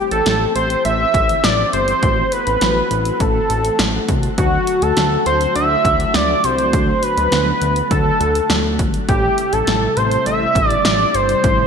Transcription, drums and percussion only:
0.11 closed hi-hat medium
0.26 snare medium
0.26 closed hi-hat medium
0.56 closed hi-hat medium
0.70 closed hi-hat soft
0.85 closed hi-hat medium
1.14 kick medium
1.14 closed hi-hat medium
1.29 closed hi-hat medium
1.44 snare loud
1.44 closed hi-hat medium
1.73 closed hi-hat medium
1.88 closed hi-hat soft
2.03 kick loud
2.03 closed hi-hat medium
2.32 closed hi-hat medium
2.47 closed hi-hat medium
2.61 snare medium
2.61 closed hi-hat medium
2.91 closed hi-hat medium
3.05 closed hi-hat soft
3.20 kick medium
3.20 closed hi-hat medium
3.50 closed hi-hat medium
3.65 closed hi-hat medium
3.79 snare loud
3.79 closed hi-hat medium
4.09 kick medium
4.09 closed hi-hat medium
4.23 closed hi-hat soft
4.38 kick loud
4.38 closed hi-hat medium
4.67 closed hi-hat medium
4.82 closed hi-hat soft
4.97 snare medium
4.97 closed hi-hat medium
5.26 closed hi-hat medium
5.41 closed hi-hat soft
5.56 closed hi-hat medium
5.85 kick medium
5.85 closed hi-hat medium
6.00 closed hi-hat medium
6.14 snare loud
6.14 closed hi-hat medium
6.44 closed hi-hat medium
6.58 closed hi-hat soft
6.73 kick loud
6.73 closed hi-hat medium
7.03 closed hi-hat medium
7.18 closed hi-hat medium
7.32 snare loud
7.32 closed hi-hat medium
7.62 closed hi-hat medium
7.76 closed hi-hat soft
7.91 kick loud
7.91 closed hi-hat medium
8.21 closed hi-hat medium
8.35 closed hi-hat medium
8.50 snare loud
8.50 closed hi-hat medium
8.79 kick medium
8.79 closed hi-hat medium
8.94 closed hi-hat soft
9.09 kick loud
9.09 closed hi-hat medium
9.38 closed hi-hat medium
9.53 closed hi-hat medium
9.67 snare medium
9.67 closed hi-hat medium
9.97 closed hi-hat medium
10.11 closed hi-hat soft
10.26 closed hi-hat medium
10.55 kick medium
10.55 closed hi-hat medium
10.71 closed hi-hat medium
10.85 snare loud
10.85 closed hi-hat medium
11.15 closed hi-hat medium
11.29 closed hi-hat soft
11.44 kick loud
11.44 closed hi-hat medium

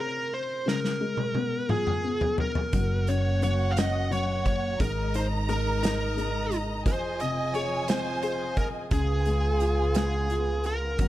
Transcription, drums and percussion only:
0.68 snare medium
0.85 snare medium
1.17 high tom medium
1.35 high tom medium
1.69 mid tom medium
1.87 mid tom medium
2.21 floor tom medium
2.38 floor tom loud
2.55 floor tom loud
2.73 kick loud
2.73 closed hi-hat medium
3.07 closed hi-hat medium
3.42 closed hi-hat medium
3.77 snare loud
3.77 closed hi-hat loud
4.12 closed hi-hat medium
4.46 kick medium
4.46 closed hi-hat soft
4.80 kick loud
4.80 closed hi-hat medium
5.14 closed hi-hat medium
5.49 closed hi-hat soft
5.83 snare loud
5.83 closed hi-hat loud
6.18 closed hi-hat medium
6.51 closed hi-hat soft
6.86 kick loud
6.86 closed hi-hat medium
7.20 closed hi-hat medium
7.54 closed hi-hat soft
7.88 snare loud
7.88 closed hi-hat loud
8.22 closed hi-hat medium
8.57 kick medium
8.57 closed hi-hat medium
8.91 kick loud
8.91 closed hi-hat medium
9.25 closed hi-hat medium
9.60 closed hi-hat medium
9.94 snare loud
9.94 closed hi-hat loud
10.30 closed hi-hat medium
10.63 closed hi-hat soft
10.98 kick loud
10.98 closed hi-hat medium

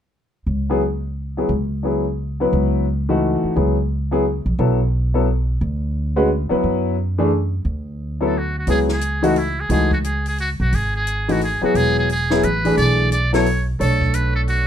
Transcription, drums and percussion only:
8.67 open hi-hat soft
8.89 snare soft
9.01 closed hi-hat soft
9.23 open hi-hat soft
9.36 open hi-hat soft
9.70 open hi-hat soft
9.91 kick soft
10.04 closed hi-hat soft
10.26 open hi-hat soft
10.38 open hi-hat soft
10.73 open hi-hat soft
11.07 closed hi-hat soft
11.29 open hi-hat soft
11.41 open hi-hat soft
11.75 open hi-hat soft
12.09 open hi-hat soft
12.30 snare soft
12.43 closed hi-hat soft
12.65 open hi-hat soft
12.78 open hi-hat soft
13.12 closed hi-hat soft
13.34 snare soft
13.34 open hi-hat soft
13.46 open hi-hat soft
13.81 open hi-hat soft
14.01 kick soft
14.14 closed hi-hat soft
14.48 open hi-hat soft

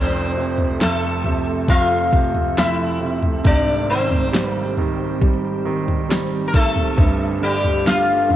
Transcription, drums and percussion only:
0.58 floor tom medium
0.81 snare loud
1.24 floor tom medium
1.68 kick loud
2.13 kick medium
2.35 floor tom medium
2.58 snare loud
3.22 floor tom medium
3.44 kick loud
3.44 floor tom loud
4.11 floor tom medium
4.35 snare loud
4.77 floor tom medium
5.22 kick loud
5.88 floor tom medium
6.11 snare loud
6.54 kick loud
6.76 floor tom medium
6.98 kick loud
6.98 floor tom loud
7.64 floor tom medium
7.87 snare loud
8.30 floor tom medium

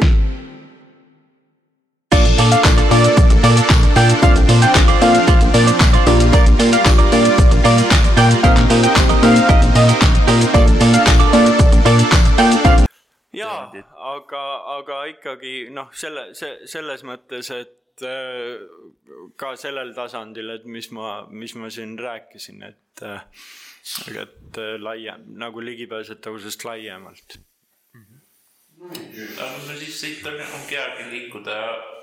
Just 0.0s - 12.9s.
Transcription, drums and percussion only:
0.02 kick loud
0.02 snare medium
2.12 kick loud
2.12 crash loud
2.12 tambourine medium
2.12 shaker medium
2.25 closed hi-hat medium
2.25 shaker medium
2.38 open hi-hat medium
2.38 shaker medium
2.52 closed hi-hat medium
2.52 shaker medium
2.64 kick loud
2.64 snare medium
2.64 clap loud
2.64 tambourine medium
2.64 shaker medium
2.78 closed hi-hat medium
2.78 shaker soft
2.91 open hi-hat medium
2.91 tambourine medium
2.91 shaker soft
3.04 closed hi-hat medium
3.04 shaker medium
3.17 kick loud
3.17 tambourine soft
3.17 shaker medium
3.30 closed hi-hat medium
3.30 shaker medium
3.44 open hi-hat medium
3.44 tambourine medium
3.44 shaker medium
3.57 closed hi-hat medium
3.57 shaker medium
3.70 kick loud
3.70 snare loud
3.70 clap loud
3.70 tambourine medium
3.70 shaker medium
3.83 closed hi-hat soft
3.83 shaker soft
3.96 open hi-hat medium
3.96 tambourine medium
3.96 shaker medium
4.10 closed hi-hat medium
4.10 shaker medium
4.23 kick loud
4.23 tambourine medium
4.23 shaker medium
4.36 closed hi-hat medium
4.36 shaker medium
4.49 open hi-hat medium
4.49 shaker medium
4.62 closed hi-hat medium
4.62 shaker medium
4.75 kick loud
4.75 snare loud
4.75 clap loud
4.75 tambourine medium
4.75 shaker medium
4.88 closed hi-hat soft
4.88 shaker medium
5.02 open hi-hat medium
5.02 tambourine medium
5.02 shaker soft
5.15 closed hi-hat medium
5.15 shaker medium
5.28 kick loud
5.28 tambourine soft
5.28 shaker medium
5.41 closed hi-hat medium
5.41 shaker medium
5.54 open hi-hat medium
5.54 tambourine medium
5.54 shaker medium
5.68 closed hi-hat medium
5.68 shaker medium
5.80 kick loud
5.80 snare loud
5.80 clap loud
5.80 tambourine medium
5.80 shaker medium
5.94 closed hi-hat soft
5.94 shaker soft
6.07 open hi-hat medium
6.07 tambourine medium
6.07 shaker medium
6.20 closed hi-hat medium
6.20 shaker medium
6.33 kick loud
6.33 tambourine medium
6.33 shaker medium
6.46 closed hi-hat medium
6.46 shaker medium
6.60 open hi-hat medium
6.60 shaker medium
6.73 closed hi-hat medium
6.73 shaker medium
6.86 kick loud
6.86 snare loud
6.86 clap loud
6.86 tambourine medium
6.86 shaker medium
6.99 closed hi-hat soft
6.99 shaker soft
7.12 open hi-hat medium
7.12 tambourine medium
7.12 shaker soft
7.25 closed hi-hat medium
7.25 shaker medium
7.38 kick loud
7.38 tambourine soft
7.38 shaker medium
7.51 closed hi-hat medium
7.51 shaker medium
7.65 open hi-hat medium
7.65 tambourine medium
7.65 shaker medium
7.78 closed hi-hat medium
7.78 shaker medium
7.91 kick loud
7.91 snare loud
7.91 clap loud
7.91 tambourine medium
7.91 shaker medium
8.04 closed hi-hat soft
8.04 shaker soft
8.17 open hi-hat medium
8.17 tambourine medium
8.17 shaker medium
8.31 closed hi-hat medium
8.31 shaker medium
8.44 kick loud
8.44 tambourine medium
8.44 shaker medium
8.57 clap medium
8.57 closed hi-hat medium
8.57 shaker medium
8.70 open hi-hat medium
8.70 tambourine soft
8.70 shaker medium
8.84 closed hi-hat medium
8.84 shaker medium
8.96 kick loud
8.96 snare loud
8.96 clap loud
8.96 tambourine medium
8.96 shaker medium
9.09 closed hi-hat soft
9.09 shaker medium
9.23 open hi-hat medium
9.23 tambourine medium
9.23 shaker soft
9.36 closed hi-hat medium
9.36 shaker medium
9.49 kick loud
9.49 tambourine soft
9.49 shaker medium
9.62 closed hi-hat medium
9.62 shaker medium
9.75 open hi-hat medium
9.75 tambourine soft
9.75 shaker medium
9.89 closed hi-hat medium
9.89 shaker medium
10.02 kick loud
10.02 snare loud
10.02 clap loud
10.02 tambourine medium
10.02 shaker medium
10.15 closed hi-hat soft
10.15 shaker soft
10.28 open hi-hat medium
10.28 tambourine medium
10.28 shaker medium
10.41 closed hi-hat medium
10.41 shaker medium
10.54 kick loud
10.54 tambourine medium
10.54 shaker medium
10.68 closed hi-hat medium
10.68 shaker medium
10.81 open hi-hat medium
10.81 tambourine soft
10.81 shaker medium
10.94 closed hi-hat medium
10.94 shaker medium
11.07 kick loud
11.07 snare medium
11.07 clap loud
11.07 tambourine medium
11.07 shaker medium
11.20 closed hi-hat medium
11.20 shaker medium
11.33 open hi-hat medium
11.33 tambourine medium
11.33 shaker soft
11.46 closed hi-hat medium
11.46 shaker medium
11.59 kick loud
11.59 tambourine soft
11.59 shaker medium
11.72 closed hi-hat medium
11.72 shaker medium
11.86 open hi-hat medium
11.86 tambourine soft
11.86 shaker medium
11.99 closed hi-hat medium
11.99 shaker medium
12.12 kick loud
12.12 snare loud
12.12 clap loud
12.12 tambourine medium
12.12 shaker medium
12.25 closed hi-hat soft
12.25 shaker soft
12.38 open hi-hat medium
12.38 tambourine medium
12.38 shaker medium
12.52 closed hi-hat medium
12.52 shaker medium
12.65 kick loud
12.65 tambourine medium
12.65 shaker medium
12.78 closed hi-hat medium
12.78 shaker medium

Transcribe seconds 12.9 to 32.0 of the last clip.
jaa, aga, aga ikkagi noh, selle, see selles mõttes, et äh, ka sellel tasandil, et mis ma, mis ma siin rääkisin, et, et laiem, nagu ligipääsetavusest laiemalt aga no siis siit on, ongi heagi liikuda